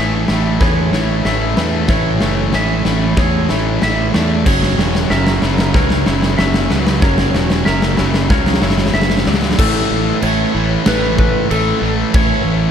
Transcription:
Already playing: A1 A3 C#4 G#4 C#5 E5
0.00 A2 E3 A3
0.28 A1 A2 E3 A3 E4, snare
0.60 E2 A2 E3 A3 G#4 B4 C#5, kick, snare
0.92 A1 A2 E3 A3 E4 C#5, snare
1.25 A1 A2 E3 A3 C#4 E5, snare
1.57 E2 A2 E3 A3 B4, snare
1.88 A1 A2 E3 A3 C#5, kick, snare
2.20 F#1 A2 E3 A3 C#4, snare
2.53 A1 A2 E3 A3 G#4 E5, snare
2.85 A1 A2 E3 A3 E4, snare
3.17 E2 A2 E3 A3 G#4 C#5, kick, snare
3.49 A1 A2 E3 A3 E4 C#5, snare
3.82 A1 A2 E3 A3 E5, snare
4.14 E2 A2 E3 A3 D5, snare
4.46 F#1 F#2 C#3 F#3 C#5, kick, snare, crash
4.63 snare
4.78 E1 F#2 C#3 F#3 C#4, snare
4.95 snare
5.10 F#1 F#2 C#3 F#3 A#4 E5, snare
5.27 snare
5.42 F#1 F#2 C#3 F#3 E4, snare
5.58 snare
5.74 C#2 F#2 C#3 F#3 A#4 B4 C#5, kick, snare
5.90 snare
6.06 F#1 F#2 C#3 F#3 E4 C#5, snare
6.22 snare
6.38 F#1 F#2 C#3 F#3 C#4 E5, snare
6.54 snare
6.70 C#2 F#2 C#3 F#3 B4, snare
6.87 snare
7.02 F#1 F#2 C#3 F#3 A#4 C#5, kick, snare
7.18 snare
7.34 E1 F#2 C#3 F#3 C#4, snare
7.50 snare
7.65 F#1 F#2 C#3 F#3 A#4 E5, snare
7.82 snare
7.97 F#1 F#2 C#3 F#3 E4, snare
8.14 snare
8.30 C#2 F#2 C#3 F#3 A#4 C#5, kick, snare
8.46 snare
8.54 snare
8.62 F#1 F#2 C#3 F#3 E4 C#5, snare
8.70 snare
8.78 snare
8.86 snare
8.94 F#1 F#2 C#3 F#3 E5, snare
9.02 snare
9.10 snare
9.18 snare
9.26 C#2 F#2 C#3 F#3 D5, snare
9.34 snare
9.42 snare
9.51 snare
9.59 A1 A2 E3 A3 A4, kick, crash
9.91 A1
10.22 A1 A2 E3 A3 C#5, crash
10.55 A1 A2 E3 A3
10.86 A1 A2 E3 A3 B4, snare, crash
11.18 B4, kick
11.51 A1 A2 E3 A3 A4, crash
11.82 A1 A2 E3 A3
12.14 A1 A2 E3 A3 C#5, kick, crash
12.46 A1

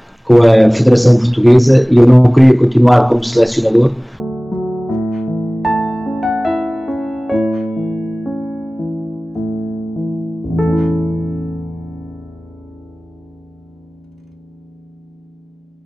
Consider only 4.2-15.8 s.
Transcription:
Already playing: D2 A2 D3 F#3 A3 A4 F#5
4.52 F#3
4.89 A2
5.28 E3
5.65 A3 A5
6.06 C#4
6.23 F#5
6.45 E4 E5
6.88 C#4
7.29 A2 C#5
7.34 E4
7.76 E3
8.26 C#4
8.79 E3
9.35 A2
9.96 E3
10.44 A1
10.50 E2
10.56 E3 A4
10.61 A3
10.67 C#4
10.72 E4

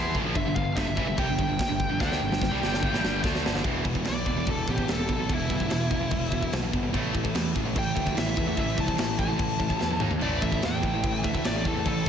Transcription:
Already playing: E2 E3 B3 E4 C6
0.13 A1 A2 E3, kick
0.24 A#1 A#2 F3
0.34 G1 G2 D3 E5, kick, crash
0.44 G1 G2 D3
0.55 G1 G2 D3 F5, kick
0.76 G1 G2 D3 E5, kick, snare, crash
0.86 G1 G2 D3
0.97 A1 A2 E3, kick
1.06 G1 G2 D3
1.16 C2 C3 G3 G5, kick, crash
1.26 G1 G2 D3
1.37 G1 G2 D3, kick
1.47 G1 G2 D3
1.57 muted distorted electric guitar stroke, muted picked electric bass stroke, kick, snare, crash
1.68 G1 G2 D3
1.80 kick
1.90 G1 G2 D3
1.99 D2 D3 A3 D4 G5, kick, snare
2.12 snare
2.19 G1 G2 D3
2.29 G1 G2 D3, snare
2.38 G1 G2 D3, kick
2.43 D3, snare
2.50 C2 C3 G3
2.59 G1 G2 D3 G3
2.63 G2 D3, snare
2.74 snare
2.80 G1 G2 D3, kick
2.91 A1 A2 E3, snare
3.00 G2 D3 G3
3.04 G1, snare
3.22 D2 D3 A3 D4, kick, snare
3.35 snare
3.42 G2 D3, snare
3.46 G1
3.53 G1 G2 D3, snare
3.62 E1 E2 B2 E3, kick, crash
3.84 E1 E2 B2, kick, crash
3.93 E2 B2, kick
4.04 B1 E2 B2, snare, crash
4.09 D5
4.26 E1 E2 B2, kick, crash
4.37 E2 B2
4.47 E1 E2 B2 A4, kick, crash
4.67 A1 E2 B2 G4, kick, crash
4.77 E2 B2, kick
4.87 E1 E2 B2, snare, crash
4.93 A4
4.98 E2 B2
5.08 B1 E2 B2, kick, crash
5.14 A4
5.18 E2 B2
5.27 E1 E2 B2, kick, crash
5.32 E3 E4
5.47 G1 E2 B2, kick, crash
5.58 E2 B2, kick
5.69 E1 E2 B2, snare, crash
5.91 E2 B2, kick, crash
6.01 E2 B2
6.11 E1 E2 B2, kick, crash
6.31 E1 E2 B2, kick, crash
6.41 E2 B2, kick
6.51 B1 E2 B2, snare, crash
6.63 E2 B2
6.72 G1 E2 B2, kick, crash
6.83 E2 B2
6.93 A1 A2 E3 A3, kick, crash
7.13 A1 A2 E3, kick, crash
7.24 A2 E3, kick
7.34 E2 A2 E3, snare, crash
7.55 A1 A2 E3, kick, crash
7.66 A2 E3
7.75 A1 A2 E3 G5, kick, crash
7.95 D2 A2 E3, kick, crash
8.06 A2 E3, kick
8.15 A1 A2 E3 E5, snare, crash
8.26 A2 E3
8.37 E2 A2 E3, kick, crash
8.47 A2 E3
8.57 A1 A2 E3 E5, kick, crash
8.61 A3
8.77 C2 A2 E3 A5, kick, crash
8.87 A2 E3, kick
8.98 A1 A2 E3, snare, crash
9.18 A2 E3 A5, kick, crash
9.29 A2 E3
9.39 A1 A2 E3, kick, crash
9.59 A1 A2 E3, kick, crash
9.70 A2 E3, kick
9.80 E2 A2 E3, snare
9.91 A2 E3, high tom
10.00 D#2 D#3 A#3 D#4, mid tom
10.11 D#3 A#3, floor tom
10.21 A1 A2 E3 A3 D5, crash
10.42 A1 A2 E3 E5, kick, crash
10.52 A2 E3, kick
10.62 E2 A2 E3 G5, snare, crash
10.83 A1 A2 E3, kick, crash
10.95 A2 E3
11.04 A1 A2 E3, kick, crash
11.24 D2 A2 E3 E5, kick, crash
11.35 A2 E3, kick
11.44 A1 A2 E3 D5, snare, crash
11.56 A2 E3
11.65 E2 A2 E3 A4, kick, crash
11.77 A2 E3
11.85 A1 A2 E3 A3 A4, kick, crash

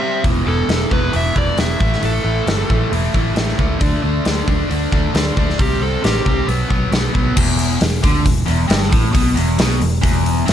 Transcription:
Already playing: E5
0.00 C3 G3 C4
0.24 E1 E2 B2 E3, kick, open hi-hat
0.45 E1 E2 B2 E3 A4
0.68 E1 E2 B2 E3, snare, open hi-hat
0.91 E1 E2 B2 E3 B4, kick
1.12 E1 E2 B2 E3 E5, open hi-hat
1.35 E1 E2 B2 E3 D5, kick
1.58 E1 E2 B2 E3 E5, snare, open hi-hat
1.79 A1 A2 E3 A3, kick
1.93 snare
2.01 A1 A2 E3 A3, open hi-hat
2.05 A4
2.24 A1 A2 E3 A3
2.47 G1 A2 E3 A3, snare, open hi-hat
2.70 A1 A2 E3 A3, kick
2.92 E1 A2 E3 A3, open hi-hat
3.14 A1 A2 E3 A3, kick
3.35 A1 A2 E3 A3, snare, open hi-hat
3.49 snare
3.58 C#2 A2 E3 A3, kick
3.79 D2 D3 A3 D4, kick, open hi-hat
4.02 D2 D3 A3 D4
4.25 D2 D3 A3 D4, snare, open hi-hat
4.47 D2 D3 A3 D4, kick
4.69 D2 D3 A3 D4, open hi-hat
4.92 D2 D3 A3 D4, kick
5.14 D2 D3 A3 D4, snare, open hi-hat
5.37 D2 D3 A3 D4, kick
5.50 snare
5.59 C2 C3 G3 C4 G4, kick, open hi-hat
5.80 C2 C3 G3 C4 A4
6.02 A1 C3 G3 C4 G4, snare, open hi-hat
6.25 C2 C3 G3 C4, kick
6.47 B1 B2 F#3 B3, open hi-hat
6.69 B1 B2 F#3 B3, kick
6.91 B1 B2 F#3 B3, snare, open hi-hat
7.13 B1 B2 F#3 B3, kick
7.36 E1 E2, kick, crash
7.59 open hi-hat
7.80 E1 E2, snare, open hi-hat
8.03 D2 D3, kick, open hi-hat
8.24 E1 E2, kick, open hi-hat
8.46 E1 E2, open hi-hat
8.67 G1 G2, snare, open hi-hat
8.83 snare
8.89 A1 A2, kick, open hi-hat
9.13 B1 B2, kick, open hi-hat
9.35 E1 E2, open hi-hat
9.58 B1 B2, snare, open hi-hat
9.80 E1 E2, open hi-hat
10.01 E1 E2, kick, open hi-hat
10.26 open hi-hat
10.46 G1 G2, snare, open hi-hat

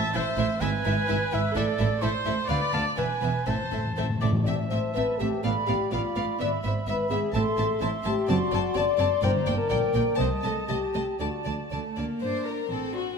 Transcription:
Already playing: A2 E5 A5
0.14 A1 A2 E4 C5 E5
0.37 A1 A2 E4 C5 E5
0.61 G#1 G#2 E4 B4 E5 G#5
0.85 G#1 G#2 E4 B4 E5
1.08 G#1 G#2 E4 B4 E5
1.32 G#1 G#2 E4 B4 E5
1.55 A1 A2 E4 A4 D5 E5
1.79 A1 A2 E4 A4 E5
2.01 A1 A2 E4 A4 C5 E5
2.25 A1 A2 E4 A4 E5
2.48 D2 B3 B4 D5 F5
2.72 D2 B3 B4 F5 A5
2.97 E1 E2 B3 B4 E5 G#5
3.21 E1 E2 B3 B4 E5
3.46 A1 A2 C4 A4 C5 E5 A5
3.55 A2
3.63 A2
3.71 A1 A2 C4 A4 E5
3.78 A2
3.85 A2
3.93 A2 C4 A4 C5
3.98 A1 A2 E5
4.09 A2
4.17 A2 C4 E5
4.21 A1 A2 A4 D5
4.32 A2
4.44 A1 A2 C4 D5 E5 A5
4.49 E5
4.70 A1 A2 C4 C5 E5
4.94 A1 A2 C4 B4 E5
5.19 A1 A2 C4 G4 E5
5.43 A1 A2 B3 A4 D5 F5 B5
5.67 A1 A2 B3 G4 D5 F5
5.92 A1 A2 B3 F4 D5 F5 B5
6.16 A1 A2 B3 D5 F5
6.40 G#1 G#2 B3 D5 E5 B5
6.64 G#1 G#2 B3 C5 E5
6.87 G#1 G#2 B3 B4 E5 B5
7.10 G#1 G#2 B3 G#4 E5
7.33 A1 A2 C4 A4 E5 A5 C6
7.58 A1 A2 C4 E5 A5
7.80 A1 A2 C4 E4 E5 A5 C6
8.03 A1 A2 C4 G4 E5 A5
8.28 F#1 F#2 C4 F#4 D5 A5 C6
8.51 F#1 F#2 C4 D5 A5
8.75 F#1 F#2 C4 D5 A5 C6
8.98 F#1 F#2 C4 D5 A5
9.22 G1 G2 A#3 C5 D5 G5 A#5
9.46 G1 G2 A#3 D5 G5 A5
9.58 A#4
9.69 A#1 A#2 A#3 D5 G5
9.93 A#1 A#2 A#3 D5 G5
10.17 C2 C3 A3 C5 D#5 A5
10.42 C2 C3 A3 A4 D#5 A5
10.68 C2 C3 A3 G4 D#5 A5
10.94 C2 C3 A3 D#5 A5
11.20 D2 D3 A3 F#4 D5 A5
11.44 D2 D3 A3 D5 A5
11.71 D2 D3 A3 D5 A5
11.97 D2 D3 A#3 D5 A5
12.22 G2 D4 C5
12.46 D4 A#4 A#5
12.70 A1 C4 A4
12.93 D4 F#4 C6

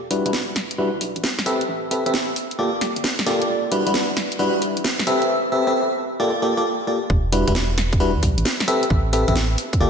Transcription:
Already playing: E1
0.11 G3 D4 E4 F#4 B4, open hi-hat
0.26 E1 G3 D4 E4 F#4 B4, closed hi-hat
0.33 snare
0.56 snare, open hi-hat
0.71 closed hi-hat
0.78 G3 D4 E4 F#4 B4
0.93 E2
1.01 B1, open hi-hat
1.16 A1, closed hi-hat
1.24 snare
1.39 snare, closed hi-hat
1.46 C4 G4 A4 B4 E5, open hi-hat
1.61 closed hi-hat
1.69 A1
1.91 C4 G4 A4 B4 E5, open hi-hat
2.06 A1 C4 G4 A4 B4 E5, closed hi-hat
2.14 snare
2.36 open hi-hat
2.51 closed hi-hat
2.59 G1 A#3 F4 G4 A4 D5
2.81 snare, open hi-hat
2.96 G1, closed hi-hat
3.04 snare
3.19 snare, closed hi-hat
3.26 G1 A#3 F4 G4 A4 D5, snare, open hi-hat
3.42 closed hi-hat
3.49 E1
3.72 G3 D4 E4 F#4 B4, open hi-hat
3.86 E1 G3 D4 E4 F#4 B4, closed hi-hat
3.94 snare
4.17 snare, open hi-hat
4.32 closed hi-hat
4.39 G3 D4 E4 F#4 B4
4.54 E2
4.62 B1, open hi-hat
4.77 A1, closed hi-hat
4.84 snare
4.99 snare, closed hi-hat
5.07 C4 G4 A4 B4 E5, open hi-hat
5.22 closed hi-hat
5.52 C4 G4 A4 B4 E5
5.67 C4 G4 A4 B4 E5
6.20 A#3 F4 G4 A4 D5
6.42 A#3 F4 G4 A4 D5
6.57 A#3 F4 G4 A4 D5
6.87 A#3 F4 G4 A4 D5
7.10 E1, kick
7.32 G3 D4 E4 F#4 B4, open hi-hat
7.47 E1 G3 D4 E4 F#4 B4, kick, closed hi-hat
7.55 snare
7.78 snare, open hi-hat
7.93 kick, closed hi-hat
8.00 G3 D4 E4 F#4 B4
8.15 E2
8.23 B1, kick, open hi-hat
8.38 A1, closed hi-hat
8.45 snare
8.60 snare, closed hi-hat
8.68 C4 G4 A4 B4 E5, open hi-hat
8.83 closed hi-hat
8.90 A1, kick
9.13 C4 G4 A4 B4 E5, open hi-hat
9.28 A1 C4 G4 A4 B4 E5, kick, closed hi-hat
9.36 snare
9.58 open hi-hat
9.73 kick, closed hi-hat
9.80 G1 A#3 F4 G4 A4 D5

